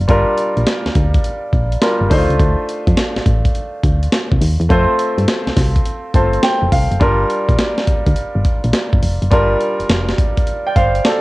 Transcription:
0.08 G1 G3 D4 F4 A#4, kick, closed hi-hat
0.38 closed hi-hat
0.57 A#1, closed hi-hat
0.66 snare, closed hi-hat
0.86 D2, snare
0.95 D2, kick, closed hi-hat
1.14 kick, closed hi-hat
1.24 closed hi-hat
1.53 A#1, kick, closed hi-hat
1.72 closed hi-hat
1.81 G3 D4 F4 A#4, snare, closed hi-hat
2.01 G1
2.10 D2 A3 D4 D#4 C5, kick, open hi-hat
2.18 F4
2.29 C#2, closed hi-hat
2.39 D2, kick, closed hi-hat
2.69 closed hi-hat
2.87 F2, kick, closed hi-hat
2.97 snare, closed hi-hat
3.16 A1, snare
3.26 A1, kick, closed hi-hat
3.45 kick, closed hi-hat
3.55 closed hi-hat
3.83 D2, kick, closed hi-hat
4.03 closed hi-hat
4.12 snare, closed hi-hat
4.31 C2, kick
4.41 D#2, open hi-hat
4.60 E2, closed hi-hat
4.69 F2 A3 C4 F4 C5, kick, closed hi-hat
4.99 closed hi-hat
5.18 G2, closed hi-hat
5.28 snare, closed hi-hat
5.47 C2, snare
5.57 C2, kick, snare, open hi-hat
5.76 kick, closed hi-hat
5.86 closed hi-hat
6.14 G1 A3 C4 F4 C5 A5, kick, closed hi-hat
6.33 closed hi-hat
6.43 G5, snare, closed hi-hat
6.62 F1
6.72 C2 F5, kick, open hi-hat
6.91 F#1, closed hi-hat
7.00 G1 G3 D4 F4 A#4, kick, closed hi-hat
7.30 closed hi-hat
7.49 A#1, kick, closed hi-hat
7.58 snare, closed hi-hat
7.78 snare
7.87 D2, kick, closed hi-hat
8.06 D2, kick, closed hi-hat
8.16 G1, closed hi-hat
8.35 G1
8.45 kick, closed hi-hat
8.64 A#1, closed hi-hat
8.73 snare, closed hi-hat
8.93 G1, kick
9.03 F1, open hi-hat
9.22 F#1, closed hi-hat
9.31 G1 G3 D4 F4 A#4, kick, closed hi-hat
9.61 closed hi-hat
9.80 F1, closed hi-hat
9.89 F1, snare, closed hi-hat
10.09 snare
10.18 kick, closed hi-hat
10.37 kick, closed hi-hat
10.47 closed hi-hat
10.67 D5 G5
10.76 G1 C5 F5, kick, closed hi-hat
10.95 closed hi-hat
11.05 A4 D5, snare, closed hi-hat

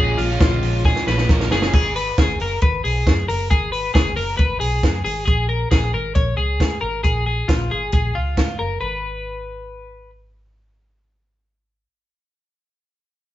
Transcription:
Already playing: A#1 A#2 F3 G#3 C#4 G#4
0.18 A#1 F4, open hi-hat
0.28 F3 G#3 C#4
0.40 A#1 F4, kick, snare, closed hi-hat
0.50 F3 G#3 C#4
0.63 A#1, open hi-hat
0.85 G#4, kick, snare
0.96 snare
1.06 A#1 A#2 F3 G#3 C#4 B4, snare
1.18 snare
1.28 A#1 A#2 F3 G#3 C#4 A#4, kick, snare
1.40 snare
1.50 F#1 A#2 F3 G#3 C#4 G#4, snare
1.62 snare
1.73 G#1 G#4, kick, crash
1.96 B4, open hi-hat
2.18 G#1 G#4, kick, snare, closed hi-hat
2.40 F#1 A#4, open hi-hat
2.62 G#1 B4, kick, closed hi-hat
2.84 B1 G#4, open hi-hat
3.07 F#2, kick, snare, closed hi-hat
3.28 F#1 A#4, open hi-hat
3.50 G#1 G#4, kick, closed hi-hat
3.72 B4, open hi-hat
3.94 G#1 G#4, kick, snare, closed hi-hat
4.16 F#1 A#4, open hi-hat
4.37 G#1 B4, kick, closed hi-hat
4.60 B1 G#4, open hi-hat
4.83 F#2, kick, snare, closed hi-hat
5.05 G#1 G#4, open hi-hat
5.25 A#1 G#4, kick, closed hi-hat
5.49 A#4
5.71 A#1 G#4, kick, snare, closed hi-hat
5.93 G#1 A#4
6.15 A#1 C#5, kick, closed hi-hat
6.37 C#2 G#4
6.60 G#2, kick, snare, closed hi-hat
6.81 G#1 A#4
7.04 A#1 G#4, kick, closed hi-hat
7.26 G#4
7.48 A#1 F4, kick, snare, closed hi-hat
7.71 G#1 G#4
7.92 A#1 G#4, kick, closed hi-hat
8.15 C#2 F4
8.37 G#2, kick, snare, closed hi-hat
8.59 F#1 A#4
8.81 G#1 B4

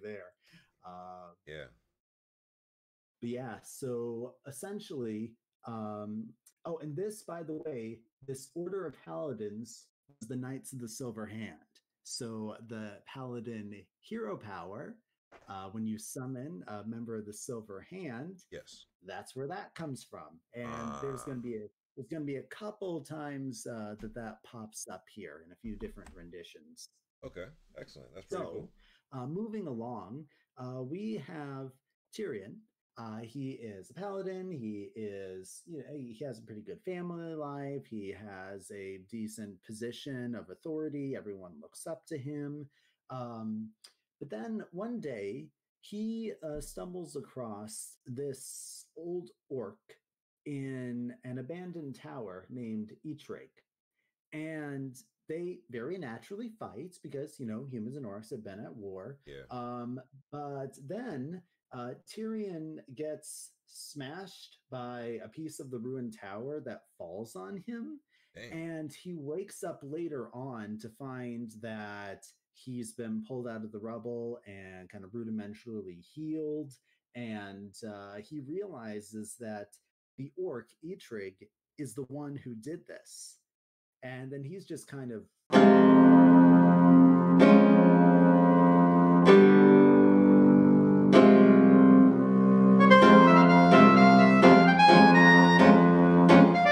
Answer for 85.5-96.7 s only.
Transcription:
85.53 F2 C3 F3 G#3 C4 F4
87.40 F2 F3 G#3 C#4 F4
89.26 G1 B2 D3 G3 B3 G4
91.13 C2 C3 F3 G#3 C4 F4
92.07 C2
92.80 C#5
92.90 C5
93.01 F2 C3 F3 G#3 C4 F4
93.26 E5
93.36 F5
93.49 F5
93.71 C2 C3 F3 G#3 C4 F4 E5
93.96 F5
94.18 E5
94.42 F2 C3 F3 G#3 C4 F4 F5
94.67 G5
94.79 G#5
94.88 F2 F3 G#3 C#4 F4
95.14 A#5
95.59 F2 F3 G#3 C#4 F4
96.29 F2 F3 G#3 C#4 F4
96.54 F5
96.65 D5

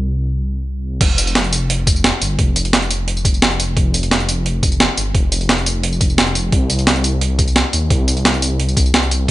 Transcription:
Already playing: C2
1.01 F1, kick, closed hi-hat, crash
1.18 closed hi-hat, tambourine
1.27 closed hi-hat, tambourine
1.35 snare, closed hi-hat
1.44 closed hi-hat
1.53 closed hi-hat, tambourine
1.70 closed hi-hat
1.87 kick, closed hi-hat, tambourine
1.96 tambourine
2.04 snare, closed hi-hat
2.22 G1, closed hi-hat, tambourine
2.39 F1, kick, closed hi-hat
2.56 closed hi-hat, tambourine
2.65 closed hi-hat, tambourine
2.73 snare, closed hi-hat
2.82 closed hi-hat
2.91 closed hi-hat, tambourine
3.08 closed hi-hat
3.17 tambourine
3.25 kick, closed hi-hat, tambourine
3.34 tambourine
3.42 snare, closed hi-hat
3.51 closed hi-hat
3.60 closed hi-hat, tambourine
3.77 F1, kick, closed hi-hat
3.94 closed hi-hat, tambourine
4.03 closed hi-hat, tambourine
4.11 snare, closed hi-hat
4.20 closed hi-hat
4.29 closed hi-hat, tambourine
4.46 closed hi-hat
4.63 kick, closed hi-hat, tambourine
4.72 tambourine
4.80 snare, closed hi-hat
4.97 G1, closed hi-hat, tambourine
5.15 F1, kick, closed hi-hat
5.32 closed hi-hat, tambourine
5.41 closed hi-hat, tambourine
5.49 F1, snare, closed hi-hat
5.58 closed hi-hat
5.66 closed hi-hat, tambourine
5.83 closed hi-hat
5.92 tambourine
6.01 kick, closed hi-hat, tambourine
6.10 tambourine
6.18 snare, closed hi-hat
6.27 closed hi-hat
6.35 closed hi-hat, tambourine
6.52 C2, kick, closed hi-hat
6.70 closed hi-hat, tambourine
6.79 closed hi-hat, tambourine
6.87 snare, closed hi-hat
6.96 closed hi-hat
7.04 closed hi-hat, tambourine
7.21 closed hi-hat
7.39 kick, closed hi-hat, tambourine
7.48 tambourine
7.56 snare, closed hi-hat
7.73 D#2, closed hi-hat, tambourine
7.90 C2, kick, closed hi-hat
8.08 closed hi-hat, tambourine
8.17 closed hi-hat, tambourine
8.25 C2, snare, closed hi-hat
8.34 closed hi-hat
8.42 closed hi-hat, tambourine
8.60 closed hi-hat
8.69 tambourine
8.77 kick, closed hi-hat, tambourine
8.86 tambourine
8.94 snare, closed hi-hat
9.03 closed hi-hat
9.11 closed hi-hat, tambourine

